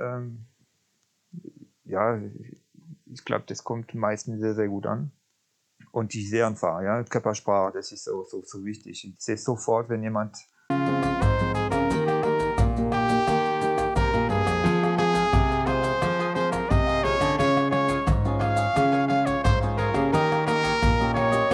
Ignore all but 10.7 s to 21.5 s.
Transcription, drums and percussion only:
10.71 pandeiro, maracas
10.86 pandeiro
11.03 pandeiro, tamborim, maracas, surdo
11.22 pandeiro, tamborim, maracas, surdo
11.39 pandeiro, maracas
11.55 pandeiro, maracas
11.72 pandeiro, tamborim, maracas, surdo
11.90 pandeiro, maracas, surdo
12.08 pandeiro, tamborim, maracas
12.23 pandeiro, tamborim
12.40 pandeiro, maracas, surdo
12.58 pandeiro, tamborim, maracas, surdo
12.77 pandeiro, maracas
12.92 pandeiro, tamborim, surdo
13.09 pandeiro, maracas
13.27 pandeiro, tamborim, maracas, surdo
13.45 pandeiro, maracas
13.61 pandeiro, maracas
13.78 pandeiro, tamborim, maracas, surdo
13.96 pandeiro, tamborim, maracas, surdo
14.13 pandeiro, maracas
14.30 pandeiro
14.47 pandeiro, tamborim, maracas, surdo
14.66 pandeiro, maracas, surdo
14.84 pandeiro, tamborim, maracas
14.98 pandeiro, tamborim
15.15 pandeiro, maracas, surdo
15.33 pandeiro, tamborim, maracas, surdo
15.52 pandeiro, maracas
15.67 pandeiro, tamborim, surdo
15.84 pandeiro, maracas
16.02 pandeiro, tamborim, maracas, surdo
16.20 pandeiro, maracas
16.36 pandeiro
16.53 pandeiro, tamborim, maracas, surdo
16.71 pandeiro, tamborim, maracas, surdo
16.89 pandeiro, maracas
17.05 pandeiro, surdo
17.21 pandeiro, tamborim, maracas, surdo
17.40 pandeiro, maracas, surdo
17.57 pandeiro, tamborim, maracas
17.73 pandeiro, tamborim
17.88 pandeiro, maracas, surdo
18.07 pandeiro, tamborim, maracas, surdo
18.25 pandeiro, maracas
18.41 pandeiro, tamborim, surdo
18.57 pandeiro, maracas
18.76 pandeiro, tamborim, maracas, surdo
18.94 pandeiro, maracas
19.10 pandeiro
19.27 pandeiro, tamborim, maracas, surdo
19.45 pandeiro, tamborim, maracas, surdo
19.63 pandeiro, maracas
19.78 pandeiro
19.94 pandeiro, tamborim, maracas, surdo
20.14 pandeiro, maracas, surdo
20.32 pandeiro, tamborim, maracas
20.48 pandeiro, tamborim, maracas
20.64 pandeiro, maracas, surdo
20.83 pandeiro, tamborim, maracas, surdo
21.01 pandeiro, maracas
21.17 pandeiro, tamborim, surdo
21.33 pandeiro, maracas

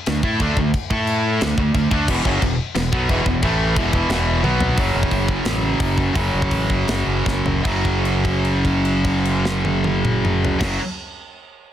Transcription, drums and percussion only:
0.06 snare, china
0.23 kick
0.40 kick, china
0.57 kick
0.74 kick, china
0.91 kick
1.07 china
1.41 snare, china
1.58 kick
1.75 kick, china
1.91 kick
2.08 kick, china, crash
2.25 kick
2.42 kick, china
2.75 snare, china
2.93 kick
3.09 kick, china
3.26 kick
3.42 kick, china
3.76 kick, china
3.93 kick
4.10 snare, china
4.44 high tom
4.61 floor tom
4.78 kick, open hi-hat
5.03 kick
5.11 kick, open hi-hat
5.28 kick
5.45 snare, open hi-hat
5.80 kick, open hi-hat
5.98 kick
6.15 kick, open hi-hat
6.42 kick
6.51 kick, open hi-hat
6.70 kick
6.88 snare, open hi-hat
7.26 kick, snare
7.46 floor tom
7.65 kick, crash
7.85 kick, crash
8.05 crash
8.25 kick, crash
8.45 crash
8.65 kick, crash
8.85 crash
9.04 kick, crash
9.25 crash
9.45 snare
9.65 high tom
9.84 high tom
10.05 mid tom
10.25 mid tom
10.45 floor tom
10.61 kick, snare, crash

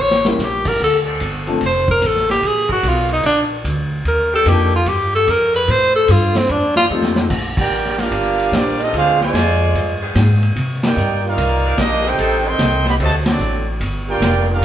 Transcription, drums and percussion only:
0.11 snare
0.25 snare
0.39 snare, hi-hat pedal
0.65 kick, crash
1.20 hi-hat pedal, ride
1.47 ride
1.61 ride
1.88 kick
2.02 hi-hat pedal, ride
2.16 snare
2.29 snare, ride
2.43 ride
2.69 kick
2.83 hi-hat pedal, ride
3.09 ride
3.23 ride
3.65 hi-hat pedal, ride
4.05 ride
4.46 hi-hat pedal, ride
4.86 ride
5.28 hi-hat pedal, ride
5.54 ride
5.68 ride
6.08 hi-hat pedal, ride
6.35 snare, ride
6.49 ride
6.76 snare
6.89 hi-hat pedal
7.02 snare
7.16 snare
7.30 kick, crash
7.57 kick, crash
7.72 hi-hat pedal
7.85 snare
7.98 snare, ride
8.12 ride
8.39 ride
8.53 snare, hi-hat pedal, ride
8.80 ride
8.94 ride
9.21 snare
9.35 snare, hi-hat pedal, ride
9.75 ride
10.15 snare, hi-hat pedal, ride
10.43 ride
10.56 ride
10.83 snare, ride
10.97 hi-hat pedal
11.38 ride
11.78 snare, hi-hat pedal, ride
12.05 ride
12.19 ride
12.59 snare, hi-hat pedal, ride
12.85 snare
13.00 ride
13.26 snare, ride
13.40 hi-hat pedal
13.81 ride
14.22 snare, hi-hat pedal, ride

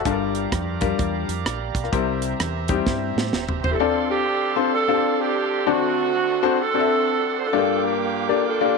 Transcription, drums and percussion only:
0.05 kick, closed hi-hat
0.35 closed hi-hat
0.52 kick, cross-stick, closed hi-hat
0.81 kick, closed hi-hat
0.99 kick, closed hi-hat
1.29 closed hi-hat
1.46 cross-stick, closed hi-hat
1.75 kick, closed hi-hat
1.84 cross-stick
1.93 kick, closed hi-hat
2.22 closed hi-hat
2.40 cross-stick, closed hi-hat
2.68 kick, closed hi-hat
2.86 kick, snare
3.18 snare
3.33 snare
3.49 floor tom
3.64 floor tom

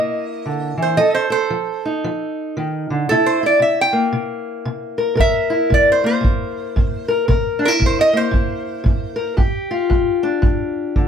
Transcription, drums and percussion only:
5.20 kick
5.72 kick
6.25 kick
6.77 kick
7.29 kick
7.82 kick
8.34 kick
8.86 kick
9.38 kick
9.91 kick
10.43 kick
10.96 kick

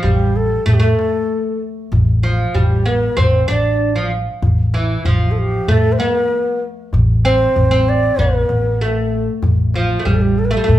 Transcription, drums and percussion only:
0.04 darbuka dum
0.67 darbuka dum
0.99 darbuka tek
1.61 darbuka ka
1.93 darbuka dum
2.08 darbuka ka
2.23 darbuka tek
2.55 darbuka dum
2.87 darbuka ka
3.18 darbuka dum
3.34 darbuka ka
3.49 darbuka tek
3.65 darbuka ka
3.80 darbuka ka
4.42 darbuka dum
4.58 darbuka ka
4.74 darbuka tek
5.05 darbuka dum
5.37 darbuka ka
5.68 darbuka dum
5.83 darbuka ka
5.99 darbuka tek
6.15 darbuka ka
6.31 darbuka ka
6.46 darbuka ka
6.62 darbuka ka
6.93 darbuka dum
7.09 darbuka ka
7.25 darbuka tek
7.56 darbuka dum
7.87 darbuka ka
8.18 darbuka dum
8.34 darbuka ka
8.49 darbuka tek
8.65 darbuka ka
9.42 darbuka dum
9.59 darbuka ka
9.74 darbuka tek
10.06 darbuka dum
10.37 darbuka ka
10.68 darbuka dum

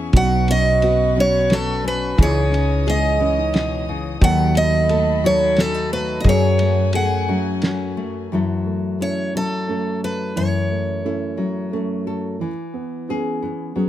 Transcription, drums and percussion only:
0.13 kick, ride
0.48 ride
0.82 ride
1.50 snare, ride
2.18 kick, ride
2.54 ride
2.88 ride
3.54 snare, ride
4.21 kick, ride
4.55 ride
4.89 ride
5.57 snare, ride
6.24 kick, ride
6.59 ride
6.93 ride
7.62 snare, ride

